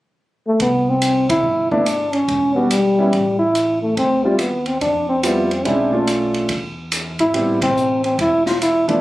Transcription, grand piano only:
1.72 1.85 A3 medium
1.72 1.85 B3 medium
1.72 1.85 D4 medium
1.72 1.85 E4 medium
2.56 2.69 G3 medium
2.56 2.69 B3 medium
2.56 2.69 D4 soft
2.56 2.69 F#4 medium
2.99 3.12 G3 medium
2.99 3.12 B3 medium
2.99 3.12 C#4 medium
2.99 3.12 E4 medium
4.25 4.38 G3 medium
4.25 4.38 C4 soft
4.25 4.38 E4 medium
4.25 4.38 F4 medium
5.23 5.48 G3 medium
5.23 5.48 C4 soft
5.23 5.48 E4 soft
5.23 5.48 F4 medium
5.65 5.90 G#3 medium
5.65 5.90 C4 medium
5.65 5.90 C#4 medium
5.65 5.90 E4 medium
5.92 6.49 A3 medium
5.92 6.49 C#4 soft
5.92 6.49 D4 soft
5.92 6.50 F4 medium
7.34 7.58 G3 medium
7.34 7.59 B3 medium
7.34 7.59 C4 medium
7.34 7.59 E4 medium
8.88 9.01 F3 medium
8.88 9.01 A3 medium
8.88 9.01 B3 medium
8.88 9.01 E4 medium

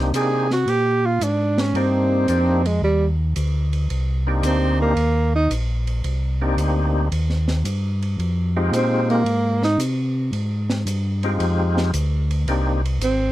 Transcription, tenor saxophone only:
0.16 0.49 G#4 medium
0.53 0.71 F#4 medium
0.69 1.07 G4 medium
1.06 1.25 F4 medium
1.23 1.61 D4 medium
1.60 1.78 C#4 medium
1.77 2.68 C4 medium
2.67 2.83 G#3 medium
2.84 3.05 G3 medium
4.45 4.79 C4 medium
4.81 5.31 A#3 medium
5.35 5.50 D#4 loud
8.75 9.08 C4 medium
9.10 9.60 A#3 medium
9.64 9.79 D#4 medium
13.03 13.31 C4 medium

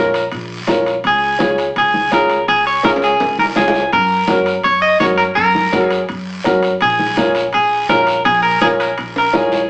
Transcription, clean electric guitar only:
0.00 0.27 A#4 medium
1.07 1.56 G#4 medium
1.78 2.11 G#4 medium
2.14 2.46 A#4 medium
2.48 2.65 G#4 medium
2.67 2.83 C#5 medium
2.85 2.90 A#4 medium
3.04 3.37 G#4 medium
3.39 3.44 A#4 medium
3.57 3.93 G#4 medium
3.93 4.61 A#4 loud
4.64 4.81 C#5 medium
4.82 4.99 D#5 loud
5.00 5.05 C#5 medium
5.18 5.23 A#4 medium
5.35 5.86 A#4 medium
5.86 6.04 G#4 medium
6.82 7.32 G#4 loud
7.54 7.87 G#4 medium
7.90 8.23 A#4 medium
8.25 8.42 G#4 medium
8.43 8.60 A#4 medium
8.62 8.67 G#4 medium
8.80 9.17 A#4 medium
9.18 9.36 A#4 medium
9.36 9.69 G#4 medium

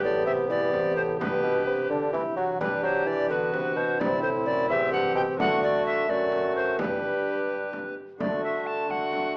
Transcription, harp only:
0.00 1.23 E2 medium
0.00 1.16 B3 medium
0.00 1.21 E4 medium
0.00 2.30 B4 medium
0.05 0.96 A2 medium
0.28 0.73 C3 medium
0.51 1.22 E3 medium
0.74 1.22 C3 medium
0.97 1.22 A2 medium
1.17 4.03 G2 medium
1.17 3.26 B3 medium
1.17 3.28 D4 soft
1.45 3.75 B2 medium
1.68 3.53 C3 medium
1.91 3.31 D3 medium
2.15 3.07 E3 medium
2.84 4.02 G3 medium
3.08 4.02 E3 medium
3.28 4.00 B3 soft
3.28 4.01 D4 medium
3.32 4.03 D3 medium
3.55 3.99 C3 medium
3.77 4.02 B2 medium
3.96 5.41 C3 medium
3.96 5.39 C4 medium
3.96 5.40 E4 medium
3.96 5.40 G4 medium
4.24 5.41 A2 medium
4.47 5.41 F#2 medium
4.70 5.41 E2 medium
4.94 5.42 G2 medium
5.17 5.42 B2 medium
5.36 6.82 D3 medium
5.36 6.04 A3 medium
5.36 6.06 F#4 medium
6.06 6.81 F#2 medium
6.06 6.80 A3 medium
6.06 6.80 F#4 medium
6.77 8.22 G2 medium
6.77 8.16 D4 soft
6.77 8.22 G4 soft
8.18 9.37 D3 soft
8.18 8.88 D4 soft
8.18 8.89 A4 soft
8.89 9.37 D4 soft
8.89 9.37 A4 soft

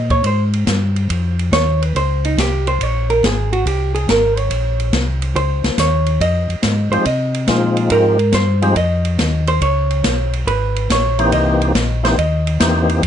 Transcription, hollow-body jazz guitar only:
0.11 0.24 C#5 medium
0.26 0.43 C5 medium
1.53 1.82 C#5 medium
1.82 1.95 B4 medium
1.97 2.24 C5 medium
2.25 2.38 D#4 medium
2.40 2.67 G4 medium
2.68 2.83 C5 loud
2.83 3.10 C#5 medium
3.10 3.23 A#4 medium
3.26 3.52 G#4 medium
3.53 3.65 F#4 medium
3.67 3.94 G4 medium
3.95 4.08 G#4 medium
4.10 4.38 A#4 medium
4.38 4.94 C#5 medium
5.36 5.76 C5 medium
5.80 6.19 C#5 medium
6.21 6.89 D#5 medium
6.92 7.06 C5 medium
7.07 7.74 D#5 medium
7.92 8.31 A#4 medium
8.35 8.74 C5 medium
8.77 9.44 D#5 medium
9.48 9.62 C5 loud
9.62 10.29 C#5 medium
10.47 10.87 B4 medium
10.92 11.30 C#5 medium
11.33 12.00 D#5 medium
12.05 12.17 C5 medium
12.18 12.85 D#5 medium

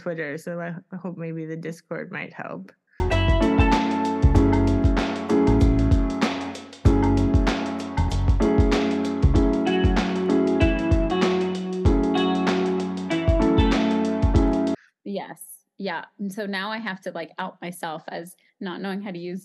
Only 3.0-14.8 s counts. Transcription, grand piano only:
3.00 3.31 F#2 medium
3.00 3.31 A3 medium
3.00 3.31 C#4 medium
3.00 3.31 E4 medium
3.00 3.31 G#4 loud
3.40 4.28 F#2 medium
3.40 4.28 A3 medium
3.40 4.28 C#4 medium
3.40 4.28 E4 medium
3.40 4.28 A4 loud
4.34 5.22 F#2 medium
4.34 5.22 A3 medium
4.34 5.22 C#4 medium
4.34 5.22 E4 medium
4.34 5.22 G#4 loud
5.29 6.45 F#2 loud
5.29 6.45 A3 medium
5.29 6.45 C#4 medium
5.29 6.46 E4 medium
5.29 6.46 G#4 loud
6.85 8.30 F#2 medium
6.85 8.30 A3 medium
6.85 8.31 C#4 medium
6.85 8.31 E4 medium
6.85 8.31 G#4 loud
8.40 9.28 F#2 loud
8.40 9.28 A3 medium
8.40 9.28 C#4 medium
8.40 9.28 E4 medium
8.40 9.28 G#4 loud
9.33 10.22 F#2 medium
9.33 10.22 A3 medium
9.33 10.22 C#4 medium
9.33 10.22 E4 medium
9.33 10.22 G#4 medium
10.29 11.45 F#2 medium
10.29 11.45 A3 medium
10.29 11.45 C#4 medium
10.29 11.45 E4 medium
10.29 11.46 G#4 loud
11.85 13.31 F#2 medium
11.85 13.31 A3 medium
11.85 13.31 C#4 medium
11.85 13.31 E4 medium
11.85 13.31 G#4 loud
13.39 14.28 F#2 medium
13.39 14.28 A3 medium
13.39 14.28 C#4 medium
13.39 14.28 E4 medium
13.39 14.28 A4 loud
14.34 14.75 F#2 medium
14.34 14.75 A3 medium
14.34 14.75 C#4 medium
14.34 14.75 E4 medium
14.34 14.75 G#4 medium

